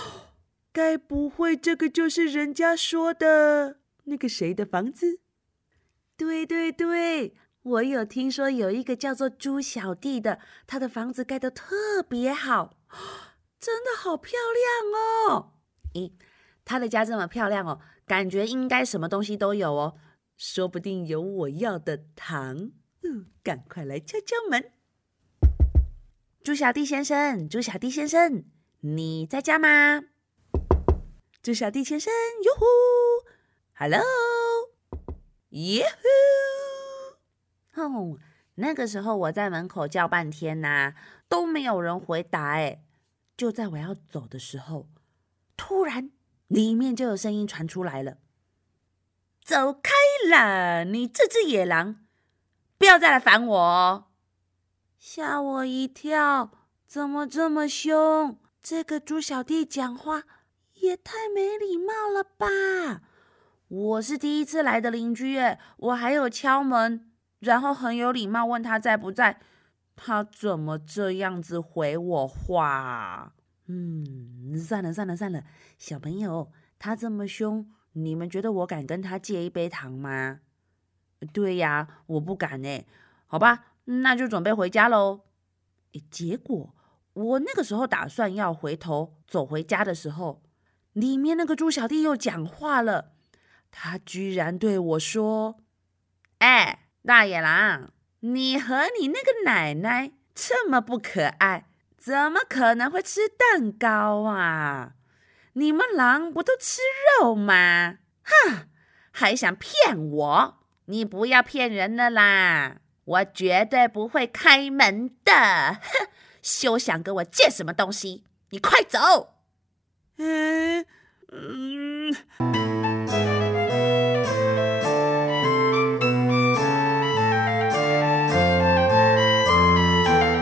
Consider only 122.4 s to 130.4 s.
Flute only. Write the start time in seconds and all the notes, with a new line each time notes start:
Already playing: E4
123.11 G#4
123.69 B4
124.28 C5
124.86 D5
125.44 A4
126.00 B4
126.58 A4
127.75 D5
128.33 C5
129.50 A4